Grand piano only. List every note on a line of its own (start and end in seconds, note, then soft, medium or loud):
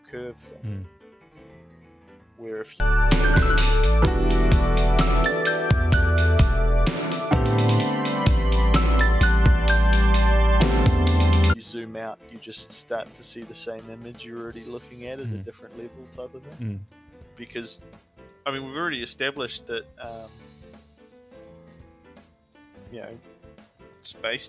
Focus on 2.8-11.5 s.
2.80 4.00 D3 medium
2.80 4.00 F#3 medium
2.80 4.01 A3 medium
2.80 4.01 C4 medium
2.80 4.02 F#4 medium
4.02 7.28 E3 medium
4.02 7.28 G3 medium
4.02 7.29 B3 medium
4.02 7.29 D4 medium
4.07 7.30 F#4 medium
7.31 10.56 D3 medium
7.31 10.57 A3 medium
7.31 10.57 B3 medium
7.31 10.58 C4 medium
7.36 10.58 G4 medium
10.60 11.54 D3 soft
10.60 11.54 A3 soft
10.60 11.53 B3 soft
10.60 11.54 C4 soft
10.60 11.54 G4 medium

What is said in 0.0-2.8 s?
curve thing, Mm. where if